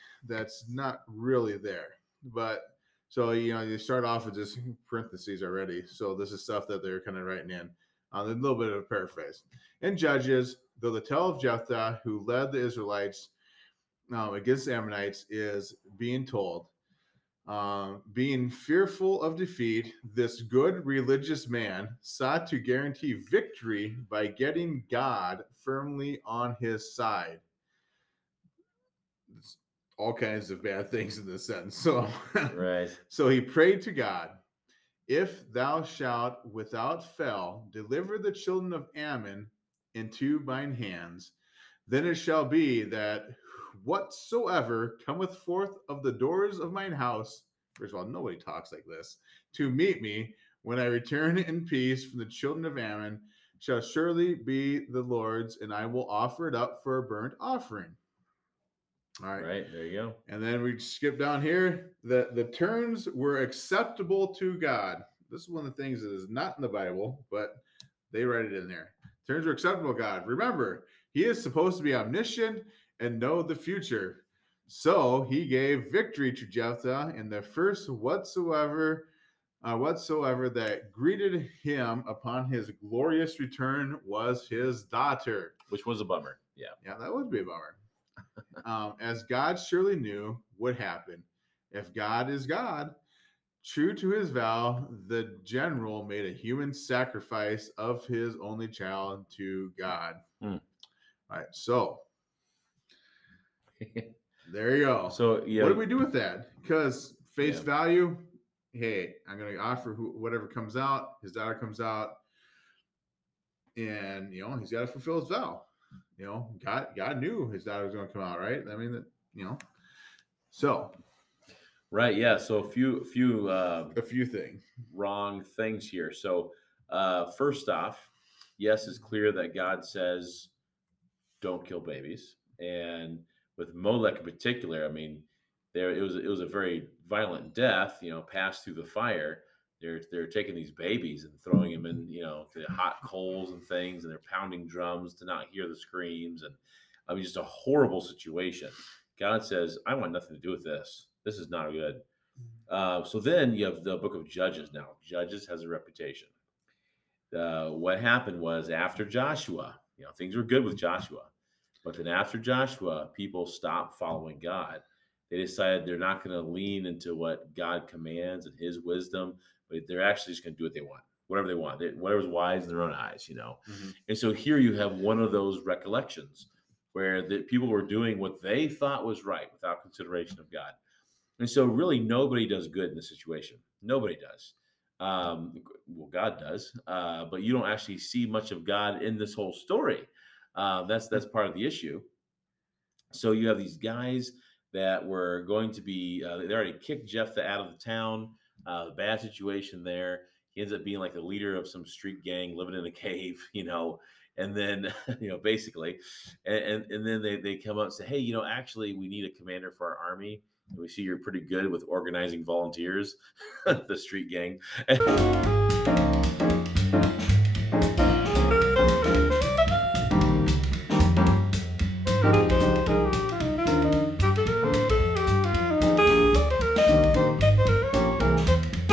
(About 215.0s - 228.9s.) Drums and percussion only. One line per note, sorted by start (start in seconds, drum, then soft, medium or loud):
215.06 snare soft
215.17 hi-hat pedal medium
215.17 ride medium
215.33 ride soft
215.43 ride soft
215.70 hi-hat pedal medium
215.70 ride medium
215.85 ride soft
215.97 ride medium
216.13 ride soft
216.23 hi-hat pedal medium
216.23 ride medium
216.40 ride soft
216.50 ride soft
216.66 ride soft
216.76 hi-hat pedal medium
216.76 ride medium
217.03 ride medium
217.18 snare medium
217.29 hi-hat pedal medium
217.29 ride medium
217.45 ride soft
217.55 ride medium
217.82 hi-hat pedal medium
217.82 ride medium
217.97 kick medium
217.97 crash medium
218.24 snare soft
218.35 hi-hat pedal medium
218.35 ride medium
218.61 ride medium
218.77 kick medium
218.88 hi-hat pedal medium
218.88 ride medium
219.04 snare soft
219.04 ride soft
219.14 ride medium
219.30 snare soft
219.41 hi-hat pedal medium
219.41 ride medium
219.57 ride soft
219.68 ride medium
219.95 hi-hat pedal medium
219.95 ride medium
220.11 ride soft
220.21 ride medium
220.48 hi-hat pedal medium
220.48 ride medium
220.63 ride soft
220.73 ride medium
220.89 snare medium
221.00 hi-hat pedal soft
221.00 ride medium
221.16 ride soft
221.26 ride medium
221.53 hi-hat pedal medium
221.53 ride medium
221.79 ride medium
222.07 hi-hat pedal medium
222.07 ride medium
222.34 ride medium
222.49 kick medium
222.49 ride medium
222.60 hi-hat pedal soft
222.76 ride soft
222.86 ride soft
223.13 hi-hat pedal medium
223.13 ride medium
223.29 ride soft
223.40 ride medium
223.67 hi-hat pedal soft
223.67 ride medium
223.82 ride soft
223.92 ride medium
224.20 hi-hat pedal medium
224.20 ride medium
224.36 ride soft
224.46 ride medium
224.73 hi-hat pedal medium
224.73 ride medium
224.89 kick medium
224.89 ride medium
225.16 ride medium
225.27 hi-hat pedal medium
225.44 ride soft
225.54 ride medium
225.81 hi-hat pedal soft
225.81 ride medium
225.97 ride soft
226.07 snare soft
226.07 ride soft
226.23 kick soft
226.34 hi-hat pedal soft
226.34 ride medium
226.50 ride soft
226.61 ride medium
226.76 snare medium
226.76 ride medium
226.87 hi-hat pedal soft
227.03 kick soft
227.03 ride soft
227.14 ride medium
227.41 hi-hat pedal soft
227.41 ride medium
227.67 ride medium
227.94 hi-hat pedal medium
227.94 ride medium
228.20 ride soft
228.36 snare soft
228.47 hi-hat pedal soft
228.47 ride medium
228.63 ride soft
228.73 ride medium
228.89 snare medium
228.89 ride medium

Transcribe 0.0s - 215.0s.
that's not really there. But so you know, you start off with just parentheses already. So this is stuff that they're kind of writing in. Uh, a little bit of a paraphrase. In Judges, though the tale of Jephthah, who led the Israelites um, against the Ammonites, is being told, um, being fearful of defeat, this good religious man sought to guarantee victory by getting God firmly on his side. All kinds of bad things in this sentence. So, Right. so he prayed to God, If thou shalt without fail deliver the children of Ammon into mine hands, then it shall be that whatsoever cometh forth of the doors of mine house, first of all, nobody talks like this, to meet me when I return in peace from the children of Ammon, shall surely be the Lord's, and I will offer it up for a burnt offering. All right. Right. There you go. And then we skip down here. The the terms were acceptable to God. This is one of the things that is not in the Bible, but they write it in there. Terms were acceptable to God. Remember, he is supposed to be omniscient and know the future. So he gave victory to Jephthah, and the first whatsoever uh, whatsoever that greeted him upon his glorious return was his daughter. Which was a bummer. Yeah. Yeah, that would be a bummer. Um, as God surely knew would happen. If God is God, true to his vow, the general made a human sacrifice of his only child to God. Hmm. All right, so there you go. so yeah. what do we do with that? Because face Yeah. value, hey, I'm going to offer who, whatever comes out. His daughter comes out, and you know he's got to fulfill his vow. You know, God, God knew his daughter was going to come out, right? I mean, that you know. So Right. Yeah. So a few a few uh, a few things. wrong things here. So uh, first off, yes, it's clear that God says don't kill babies, and with Molech in particular, I mean, there it was it was a very violent death. You know, passed through the fire. They're they're taking these babies and throwing them in you know to hot coals and things, and they're pounding drums to not hear the screams, and I mean just a horrible situation. God says, I want nothing to do with this. This is not good. Uh, so then you have the book of Judges now. Judges has a reputation. Uh, what happened was after Joshua, you know, things were good with Joshua, but then after Joshua, people stopped following God. They decided they're not going to lean into what God commands and His wisdom, but they're actually just going to do what they want, whatever they want, they, whatever's wise in their own eyes, you know. And so here you have one of those recollections where the people were doing what they thought was right without consideration of God. And so really nobody does good in this situation. Nobody does. Um, well, God does, uh, but you don't actually see much of God in this whole story. Uh, that's that's part of the issue. So you have these guys that were going to be. Uh, they already kicked Jephthah out of the town. Uh, bad situation there. He ends up being like the leader of some street gang living in a cave, you know. And then, you know, basically, and, and, and then they, they come up and say, hey, you know, actually, we need a commander for our army. We see you're pretty good with organizing volunteers, the street gang.